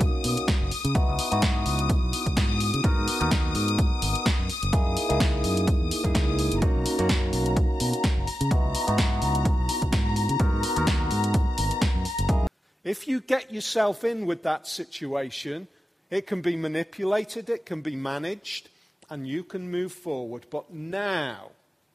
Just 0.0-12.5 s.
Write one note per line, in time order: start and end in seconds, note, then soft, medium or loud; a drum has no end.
0.00 0.11 B1 medium
0.00 0.70 A#3 medium
0.00 0.70 C#4 medium
0.00 0.70 D#4 medium
0.00 0.71 F#4 medium
0.00 6.63 D#6 medium
0.00 kick loud
0.00 closed hi-hat medium
0.00 impact medium
0.24 0.35 B2 medium
0.24 open hi-hat loud
0.37 closed hi-hat medium
0.48 kick loud
0.48 snare loud
0.48 closed hi-hat medium
0.61 0.70 F#1 medium
0.71 open hi-hat loud
0.84 0.93 C#3 loud
0.84 closed hi-hat medium
0.95 1.06 C#2 loud
0.95 1.29 B3 medium
0.95 1.29 D#4 medium
0.95 1.29 E4 medium
0.95 1.29 F#4 medium
0.95 kick loud
0.95 closed hi-hat medium
1.08 1.17 C#2 loud
1.19 open hi-hat loud
1.31 1.63 G#2 medium
1.31 2.81 B3 medium
1.31 2.81 D#4 medium
1.31 2.82 E4 medium
1.31 2.82 F#4 medium
1.31 closed hi-hat medium
1.42 kick loud
1.42 snare loud
1.42 closed hi-hat medium
1.66 1.99 C#2 loud
1.66 open hi-hat loud
1.79 closed hi-hat medium
1.89 kick loud
1.89 closed hi-hat medium
2.03 2.12 B1 medium
2.13 open hi-hat loud
2.26 2.35 C#2 medium
2.26 kick medium
2.26 closed hi-hat medium
2.37 2.70 G#2 medium
2.37 kick loud
2.37 snare loud
2.37 closed hi-hat medium
2.60 open hi-hat loud
2.74 2.82 C#3 medium
2.74 closed hi-hat medium
2.84 2.95 G#2 loud
2.84 3.18 B3 medium
2.84 3.18 D#4 medium
2.84 3.18 F#4 medium
2.84 3.18 A#4 medium
2.84 kick loud
2.84 closed hi-hat medium
2.97 3.06 G#2 loud
3.08 open hi-hat loud
3.20 3.52 D#2 medium
3.20 4.48 B3 medium
3.20 4.48 D#4 medium
3.20 4.48 F#4 medium
3.20 4.49 A#4 medium
3.20 closed hi-hat soft
3.31 kick loud
3.31 snare loud
3.31 closed hi-hat medium
3.55 3.88 G#2 medium
3.55 open hi-hat loud
3.68 closed hi-hat medium
3.78 kick loud
3.78 closed hi-hat medium
4.02 4.13 G#1 loud
4.02 open hi-hat loud
4.15 closed hi-hat soft
4.26 kick loud
4.26 snare loud
4.26 closed hi-hat medium
4.39 4.48 F#2 medium
4.49 open hi-hat loud
4.63 4.71 F#1 loud
4.63 closed hi-hat medium
4.72 4.84 F#2 medium
4.72 5.06 A#3 medium
4.72 5.06 D#4 medium
4.72 5.07 E4 medium
4.72 5.07 G#4 medium
4.72 kick loud
4.72 closed hi-hat medium
4.86 4.95 F#2 loud
4.97 open hi-hat loud
5.09 5.41 C#2 medium
5.09 6.01 A#3 medium
5.09 6.01 D#4 medium
5.09 6.02 E4 medium
5.09 6.02 G#4 medium
5.09 closed hi-hat soft
5.20 kick loud
5.20 snare loud
5.20 closed hi-hat medium
5.44 5.77 F#2 medium
5.44 open hi-hat loud
5.57 closed hi-hat medium
5.67 kick loud
5.67 closed hi-hat medium
5.81 5.90 E2 medium
5.91 open hi-hat loud
6.04 6.13 F#2 medium
6.04 6.59 A#3 medium
6.04 6.59 D#4 medium
6.04 6.60 E4 medium
6.04 6.60 G#4 medium
6.04 kick medium
6.04 closed hi-hat soft
6.15 6.48 C#2 medium
6.15 kick loud
6.15 snare loud
6.15 closed hi-hat medium
6.39 open hi-hat loud
6.52 6.61 F#1 medium
6.52 closed hi-hat soft
6.62 6.73 B1 loud
6.62 6.96 A#3 medium
6.62 6.96 C#4 medium
6.62 6.96 D#4 medium
6.62 6.96 F#4 medium
6.62 12.47 A#5 medium
6.62 kick loud
6.62 closed hi-hat medium
6.76 6.84 B1 loud
6.86 open hi-hat loud
6.98 7.30 F#2 medium
6.98 8.26 A#3 medium
6.98 8.26 C#4 medium
6.98 8.26 D#4 medium
6.98 8.27 F#4 medium
6.98 closed hi-hat soft
7.09 kick loud
7.09 snare loud
7.09 closed hi-hat medium
7.33 7.66 B1 medium
7.33 open hi-hat loud
7.46 closed hi-hat medium
7.56 kick loud
7.56 closed hi-hat medium
7.80 7.91 B2 loud
7.80 open hi-hat loud
7.93 closed hi-hat soft
8.04 kick loud
8.04 snare loud
8.04 closed hi-hat medium
8.17 8.26 F#1 medium
8.27 open hi-hat loud
8.40 8.49 C#3 loud
8.40 closed hi-hat medium
8.51 8.62 C#2 loud
8.51 8.85 B3 medium
8.51 8.85 D#4 medium
8.51 8.85 E4 medium
8.51 8.85 F#4 medium
8.51 kick loud
8.51 closed hi-hat medium
8.64 8.73 C#2 loud
8.75 open hi-hat loud
8.87 9.19 G#2 medium
8.87 10.37 B3 medium
8.87 10.37 D#4 medium
8.87 10.38 E4 medium
8.87 10.38 F#4 medium
8.87 closed hi-hat medium
8.98 kick loud
8.98 snare loud
8.98 closed hi-hat medium
9.22 9.55 C#2 medium
9.22 open hi-hat loud
9.35 closed hi-hat medium
9.45 kick loud
9.45 closed hi-hat medium
9.58 9.67 B1 medium
9.69 open hi-hat loud
9.82 9.91 C#2 medium
9.82 kick medium
9.82 closed hi-hat medium
9.93 10.26 G#2 medium
9.93 kick loud
9.93 snare loud
9.93 closed hi-hat medium
10.16 open hi-hat loud
10.29 10.38 C#3 medium
10.29 closed hi-hat soft
10.40 10.51 G#2 loud
10.40 10.73 B3 medium
10.40 10.74 D#4 medium
10.40 10.74 F#4 medium
10.40 10.74 A#4 medium
10.40 kick loud
10.40 closed hi-hat medium
10.53 10.62 G#2 loud
10.63 open hi-hat loud
10.76 11.08 D#2 medium
10.76 12.04 B3 medium
10.76 12.04 D#4 medium
10.76 12.04 F#4 medium
10.76 12.05 A#4 medium
10.76 closed hi-hat medium
10.87 kick loud
10.87 snare loud
10.87 closed hi-hat medium
11.11 11.44 G#2 medium
11.11 open hi-hat loud
11.24 closed hi-hat medium
11.34 kick loud
11.34 closed hi-hat medium
11.58 11.69 G#1 loud
11.58 open hi-hat loud
11.71 closed hi-hat medium
11.81 kick loud
11.81 snare loud
11.81 closed hi-hat medium
11.95 12.04 F#2 medium
12.05 open hi-hat loud
12.18 12.27 F#1 loud
12.18 closed hi-hat medium
12.29 12.40 F#2 loud
12.29 12.47 A#3 medium
12.29 12.47 D#4 medium
12.29 12.47 E4 medium
12.29 12.47 G#4 medium
12.29 kick loud
12.29 closed hi-hat medium
12.42 12.47 F#2 loud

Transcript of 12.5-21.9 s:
if you get yourself in with that situation, it can be manipulated, it can be managed, and you can move forward. But now,